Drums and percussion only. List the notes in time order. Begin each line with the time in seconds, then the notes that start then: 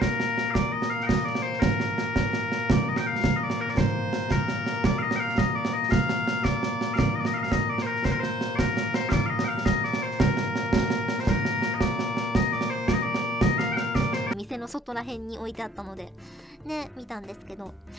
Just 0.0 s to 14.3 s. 0.02 concert bass drum, snare
0.20 snare
0.38 snare
0.55 concert bass drum, snare
0.82 snare
1.00 snare
1.09 concert bass drum, snare
1.27 snare
1.35 snare
1.53 snare
1.62 concert bass drum, snare
1.80 snare
1.98 snare
2.16 concert bass drum, snare
2.33 snare
2.52 snare
2.70 concert bass drum, snare
2.96 snare
3.15 snare
3.24 concert bass drum, snare
3.50 snare
3.68 snare
3.77 concert bass drum, snare
4.13 snare
4.31 concert bass drum, snare
4.48 snare
4.66 snare
4.84 concert bass drum, snare
5.11 snare
5.29 snare
5.38 concert bass drum, snare
5.65 snare
5.83 snare
5.92 concert bass drum, snare
6.09 snare
6.28 snare
6.45 concert bass drum, snare
6.63 snare
6.81 snare
6.99 concert bass drum, snare
7.25 snare
7.43 snare
7.52 concert bass drum, snare
7.78 snare
7.96 snare
8.05 concert bass drum, snare
8.23 snare
8.41 snare
8.59 concert bass drum, snare
8.77 snare
8.94 snare
9.12 concert bass drum, snare
9.39 snare
9.57 snare
9.66 concert bass drum, snare
9.84 snare
9.93 snare
10.11 snare
10.20 concert bass drum, snare
10.37 snare
10.56 snare
10.73 concert bass drum, snare
10.90 snare
11.08 snare
11.27 concert bass drum, snare
11.45 snare
11.62 snare
11.81 concert bass drum, snare
11.99 snare
12.17 snare
12.35 concert bass drum, snare
12.52 snare
12.61 snare
12.88 concert bass drum, snare
13.14 snare
13.41 concert bass drum, snare
13.59 snare
13.77 snare
13.95 concert bass drum, snare
14.13 snare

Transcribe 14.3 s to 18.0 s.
店の外ら辺に置いてあったので。ね、見たんですけど。